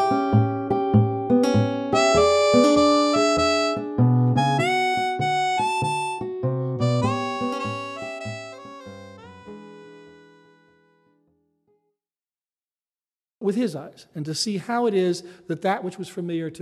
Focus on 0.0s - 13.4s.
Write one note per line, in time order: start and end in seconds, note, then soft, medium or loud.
0.00 0.29 A2 medium
0.00 0.69 G4 medium
0.11 1.29 C#4 medium
0.33 0.89 A2 medium
0.70 1.91 G4 medium
0.94 1.50 A2 medium
1.30 1.43 B3 medium
1.43 2.15 C#4 soft
1.54 2.10 A2 medium
1.93 2.13 G4 medium
1.93 2.20 E5 medium
2.14 2.71 E2 medium
2.14 3.14 G#4 medium
2.19 2.76 D5 medium
2.53 2.64 B3 medium
2.64 3.74 D4 soft
2.76 3.32 E2 medium
2.76 3.17 D5 medium
3.16 4.57 G#4 medium
3.16 3.37 E5 medium
3.37 3.93 E2 medium
3.37 3.73 E5 medium
3.76 4.57 D4 medium
3.98 4.35 B2 medium
4.36 4.59 C#3 medium
4.36 4.58 G#5 medium
4.58 5.15 D3 medium
4.58 4.96 F#4 medium
4.58 5.16 F#5 medium
4.97 5.58 F#4 medium
5.19 5.76 D3 medium
5.19 5.61 F#5 medium
5.59 6.19 F#4 medium
5.59 5.82 A5 loud
5.82 6.37 D3 medium
5.82 6.17 A5 medium
6.21 7.01 F#4 medium
6.43 6.79 C3 medium
6.80 7.03 B2 medium
6.80 7.01 D5 medium
7.02 7.59 A2 medium
7.02 8.01 G4 medium
7.02 7.59 C#5 medium
7.41 7.52 B3 medium
7.52 8.63 C#4 soft
7.59 7.99 C#5 loud
7.64 8.20 A2 medium
7.98 8.20 E5 loud
8.02 9.44 G4 medium
8.20 8.55 E5 loud
8.25 8.81 A2 medium
8.54 8.60 C5 medium
8.59 8.82 C#5 medium
8.65 9.45 C#4 medium
8.81 9.17 C5 medium
8.85 9.23 G2 medium
9.18 11.23 B4 medium
9.23 9.45 F#2 medium
9.45 10.02 E2 medium
9.45 11.88 E3 medium
9.45 11.88 G#3 medium
9.45 9.84 D4 medium
9.45 10.44 G#4 medium
9.85 11.05 D4 medium
10.06 10.64 E2 medium
10.45 11.66 G#4 medium
10.68 11.25 E2 medium
11.06 11.88 D4 medium
11.27 11.85 E2 medium
11.67 11.88 G#4 medium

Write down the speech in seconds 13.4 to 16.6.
with his eyes, and to see how it is that that which was familiar to